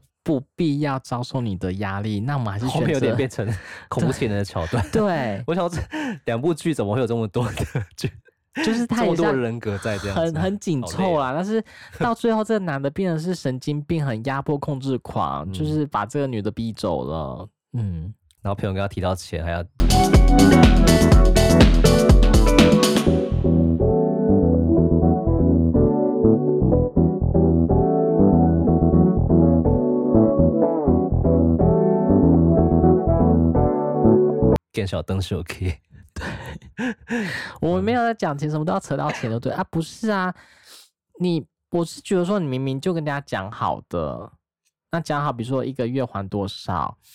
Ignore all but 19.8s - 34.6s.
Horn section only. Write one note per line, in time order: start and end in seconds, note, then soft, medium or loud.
23.80 24.49 A3 medium
23.80 24.49 A4 medium
25.02 25.10 F#3 medium
25.02 25.10 F#4 medium
25.15 25.22 F#3 medium
25.15 25.22 F#4 medium
25.26 25.43 E3 medium
25.26 25.43 E4 medium
25.75 26.13 D3 medium
25.75 26.13 D4 medium
27.70 28.39 A3 medium
27.70 28.39 A4 medium
28.92 29.01 F#3 medium
28.92 29.01 F#4 medium
29.05 29.13 F#3 medium
29.05 29.13 F#4 medium
29.41 29.58 C#3 medium
29.41 29.58 C#4 medium
30.14 30.31 E3 medium
30.14 30.31 E4 medium
30.63 30.93 E3 medium
30.63 30.93 E4 medium
31.61 32.29 A3 medium
31.61 32.29 A4 medium
32.82 32.91 F#3 medium
32.82 32.91 F#4 medium
32.96 33.03 F#3 medium
32.96 33.03 F#4 medium
33.07 33.24 E3 medium
33.07 33.24 E4 medium
33.56 33.93 D3 medium
33.56 33.93 D4 medium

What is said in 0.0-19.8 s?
嗯不必要遭受你的压力，那我们还是选择后面有点变成恐怖情人的桥段。对，我想这两部剧怎么会有这么多的剧？就是他这么多的人格在这样，很很紧凑啦。但是到最后，这个男的变成是神经病，很压迫控制狂，嗯、就是把这个女的逼走了。嗯，然后朋友跟他提到钱，还要